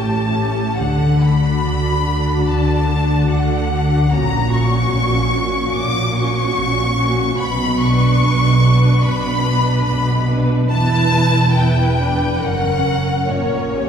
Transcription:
Already playing: double bass section A1, cello section A2, viola section C#4 G4, violin section A5
0.32 viola section C#4 G4
0.77 double bass section D2, cello section D3, violin section F#5
1.23 viola section D4 F#4, violin section B5
1.66 double bass section D2, cello section D3
2.07 viola section D4 F#4
2.49 double bass section D2, cello section D3, violin section A5
2.89 viola section D4 F#4
3.31 double bass section D2, cello section D3, violin section F#5
3.71 viola section D4 F#4
4.10 double bass section A#1, cello section A#2, viola section C#4 F#4, violin section A#5
4.51 viola section C#4 F#4, violin section C#6
4.93 double bass section A#1, cello section A#2
5.33 viola section C#4 F#4
5.74 double bass section A#1, cello section A#2, violin section D6
6.15 viola section C#4 F#4, violin section C#6
6.55 double bass section A#1, cello section A#2
6.97 viola section C#4 F#4
7.39 double bass section B1, cello section B2, violin section B5
7.80 viola section D4 B4, violin section C#6
8.22 double bass section B1, cello section B2
8.63 viola section D4 B4
9.03 double bass section B1, cello section B2, violin section B5
9.45 viola section D4 B4
9.86 double bass section B1, cello section B2, violin section B5
10.29 viola section D4 B4
10.70 double bass section E1, cello section E2, viola section E4 B4, violin section A5
11.56 viola section E4 B4, violin section G5
12.01 viola section D4
12.41 double bass section F#1, cello section F#2, viola section C#4 A#4, violin section F#5
13.29 double bass section A#1, cello section A#2, viola section C#4 A#4, violin section C#5
13.77 viola section G4

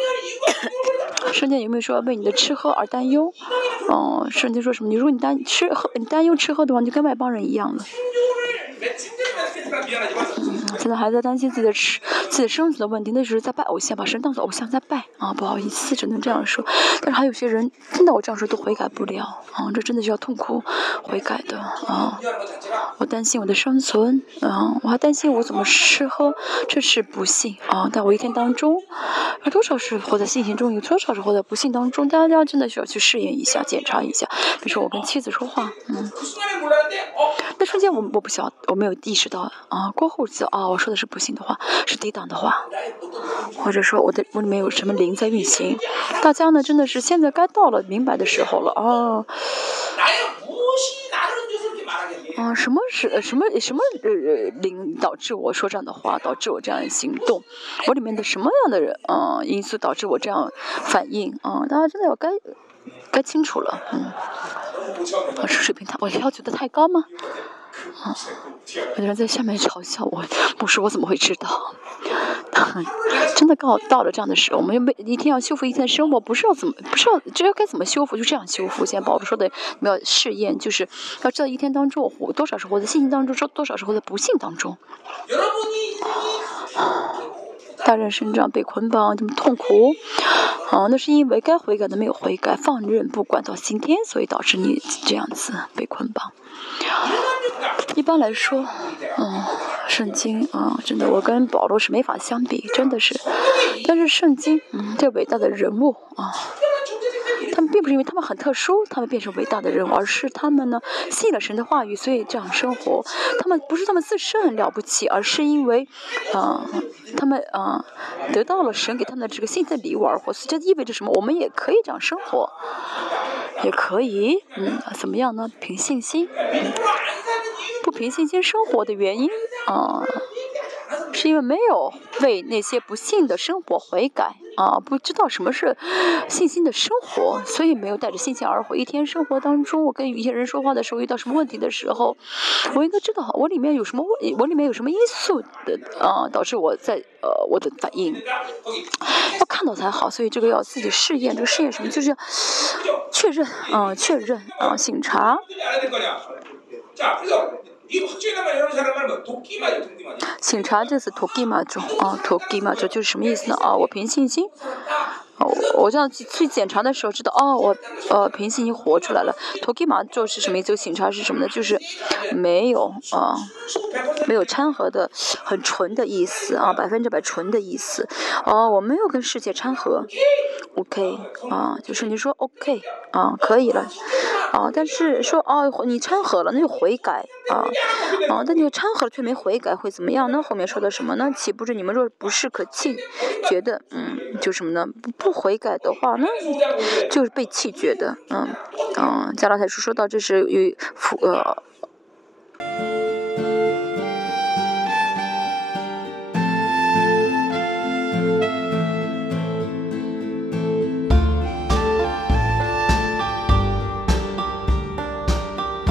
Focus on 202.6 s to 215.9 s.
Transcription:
Already playing: steel-string acoustic guitar D4 F4 A4, fiddle F5
202.78 steel-string acoustic guitar A3 D4 F4 A4
203.07 steel-string acoustic guitar D4 F4 A4
203.36 steel-string acoustic guitar D3 A3 D4 F4 A4
203.43 fiddle F5
203.67 steel-string acoustic guitar D4 F4 A4
203.93 steel-string acoustic guitar G3, fiddle F5
203.97 steel-string acoustic guitar D4 G4 A#4
204.02 fiddle G5
204.26 steel-string acoustic guitar D4 G4 A#4
204.56 steel-string acoustic guitar G3 D4 G4 A#4
204.86 steel-string acoustic guitar D4 G4 A#4, fiddle A5
205.16 steel-string acoustic guitar G3 D4 G4 A#4, fiddle G5
205.45 steel-string acoustic guitar D4 G4 A#4
205.75 steel-string acoustic guitar G3 D4 G4 A#4
206.05 steel-string acoustic guitar D4 G4 A#4
206.34 steel-string acoustic guitar A2 F3 A3 C4 F4 A4, fiddle A5
206.65 steel-string acoustic guitar A3 C4 F4 A4
206.94 steel-string acoustic guitar A2 F3 A3 C4 F4 A4
207.23 steel-string acoustic guitar A3 C4 F4 A4
207.51 steel-string acoustic guitar A3 C4 F4 A4, fiddle F5
207.82 steel-string acoustic guitar A3 C4 F4 A4
208.12 steel-string acoustic guitar A2 F3 A3 C4 F4 A4
208.41 steel-string acoustic guitar A3 F4 A4, fiddle E5
208.71 steel-string acoustic guitar A2 E3 A3 C4 E4 A4
209.01 steel-string acoustic guitar A3 C4 E4 A4
209.30 steel-string acoustic guitar A2 E3 A3 C4 E4 A4
209.60 steel-string acoustic guitar A3 C4 E4 A4
209.91 steel-string acoustic guitar A3 C4 E4 A4
210.21 steel-string acoustic guitar A3 C4 E4 A4
210.52 steel-string acoustic guitar A2 E3 A3 C4 E4 A4
210.81 steel-string acoustic guitar A3 C4 E4 A4
211.10 upright bass D2, steel-string acoustic guitar D3 A3 D4 F4 A4, five-string banjo F4, kick
211.41 steel-string acoustic guitar D4 F4 A4, fiddle G5
211.69 steel-string acoustic guitar D3 A3 D4 F4 A4, five-string banjo G4, kick, snare
211.75 fiddle A5
211.99 steel-string acoustic guitar D4 F4 A4, five-string banjo F4
212.04 fiddle G5
212.30 upright bass A1, steel-string acoustic guitar A3 D4 F4 A4, kick
212.34 fiddle A5
212.60 five-string banjo D4, steel-string acoustic guitar D4 F4 A4, fiddle A5
212.89 steel-string acoustic guitar D3 A3 D4 F4 A4, kick, snare
213.19 steel-string acoustic guitar D4 F4 A4, five-string banjo G4, fiddle G5
213.49 upright bass G1, steel-string acoustic guitar G3 D4 G4 A#4, five-string banjo G4, kick
213.80 steel-string acoustic guitar D4 G4 A#4
214.08 steel-string acoustic guitar G3 D4 G4 A#4, five-string banjo A4, kick, snare
214.38 steel-string acoustic guitar D4 G4 A#4, five-string banjo G4
214.67 upright bass D2, steel-string acoustic guitar G3 D4 G4 A#4, kick
214.98 five-string banjo D4, steel-string acoustic guitar D4 G4 A#4
215.28 steel-string acoustic guitar G3 D4 G4 A#4, kick, snare
215.57 steel-string acoustic guitar D4 G4 A#4, five-string banjo G4
215.86 upright bass A1, steel-string acoustic guitar A2 F3 A3 C4 F4, kick

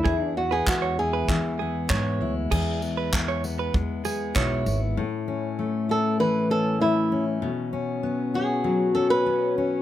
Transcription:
Already playing: steel-string acoustic guitar F#3 A3 D4 E4, nylon-string guitar E4
0.04 upright bass E2, steel-string acoustic guitar E2, clean electric guitar G#4, kick
0.25 nylon-string guitar D4
0.37 steel-string acoustic guitar B3, nylon-string guitar F#4
0.51 nylon-string guitar G#4, clean electric guitar B4
0.67 upright bass E2, steel-string acoustic guitar G#3, nylon-string guitar F#4, kick, clap
0.82 clean electric guitar C#5
0.99 steel-string acoustic guitar E4, nylon-string guitar G#4
1.13 clean electric guitar B4
1.29 upright bass E2, steel-string acoustic guitar E3, kick, clap
1.59 steel-string acoustic guitar B3, clean electric guitar G#4
1.90 upright bass G#2, steel-string acoustic guitar G#3, clean electric guitar C#5, kick, clap
2.21 upright bass D2, steel-string acoustic guitar E4
2.51 steel-string acoustic guitar E2 E4, upright bass E2, clean electric guitar G#4, kick, crash
2.82 steel-string acoustic guitar B3, tambourine
2.97 clean electric guitar B4
3.13 steel-string acoustic guitar G#3, kick, clap
3.28 clean electric guitar C#5
3.44 steel-string acoustic guitar B3, tambourine
3.59 clean electric guitar B4
3.74 upright bass E2, steel-string acoustic guitar G#3, kick
4.05 steel-string acoustic guitar B3, clean electric guitar G#4, tambourine
4.35 upright bass B1, steel-string acoustic guitar E4, clean electric guitar C#5, kick, clap
4.66 upright bass G#1, steel-string acoustic guitar B3, tambourine
4.96 steel-string acoustic guitar A2, french horn section E3 A3 C#4
5.28 steel-string acoustic guitar C#4
5.59 steel-string acoustic guitar A3
5.89 steel-string acoustic guitar E4, nylon-string guitar A4
6.20 steel-string acoustic guitar E3, nylon-string guitar B4
6.50 steel-string acoustic guitar C#4, nylon-string guitar A4
6.81 steel-string acoustic guitar A3, nylon-string guitar E4
7.12 steel-string acoustic guitar C#4
7.42 steel-string acoustic guitar B2, french horn section F#3 B3
7.73 steel-string acoustic guitar C#4
8.03 steel-string acoustic guitar B3
8.34 steel-string acoustic guitar F#4, nylon-string guitar G#4
8.64 steel-string acoustic guitar F#3
8.95 steel-string acoustic guitar C#4, nylon-string guitar A4
9.10 nylon-string guitar B4
9.26 steel-string acoustic guitar B3
9.58 steel-string acoustic guitar C#4

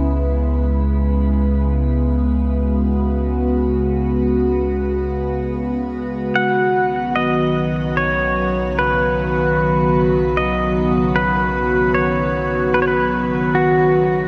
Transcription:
Already playing: sub bass C#2, ambient pad C#3 G#3 B3 E4 B4
2.41 ambient pad F#4
6.35 sub bass B1, synth drone C#3 F#3, ambient pad D#3, pedal steel guitar F#5
6.92 ambient pad F#3
7.16 pedal steel guitar D#5
7.97 pedal steel guitar C#5
8.79 pedal steel guitar B4
10.37 pedal steel guitar D#5
11.16 pedal steel guitar B4
11.95 pedal steel guitar C#5
12.74 pedal steel guitar B4
12.82 pedal steel guitar C#5
12.88 pedal steel guitar B4
13.55 pedal steel guitar F#4

